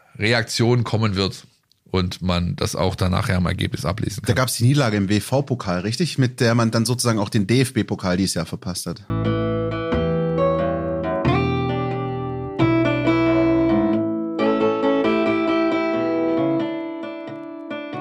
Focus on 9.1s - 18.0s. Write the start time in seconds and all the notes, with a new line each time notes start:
Already playing: A1 A2 E3
9.24 A2 E3
9.71 E3
9.92 E2 A2 G4
10.38 C#5
10.59 G2
11.03 F#2
11.25 E1 E2 G4
11.69 D4
11.91 E2
12.59 B1 E2 E4
12.85 D4
13.05 E3 E4
13.26 F#2
13.69 G#2
13.93 A2
14.39 A3 C#4 A4
14.60 A2 C#4 A4
14.82 C#4 A4
15.04 A3 E4 G4
15.26 A2 E4 G4
15.47 E4 G4
15.71 E4
15.93 B2
16.37 C#3
16.59 D3 D4
17.03 D4
17.27 D3
17.70 D4
17.93 D3 F#4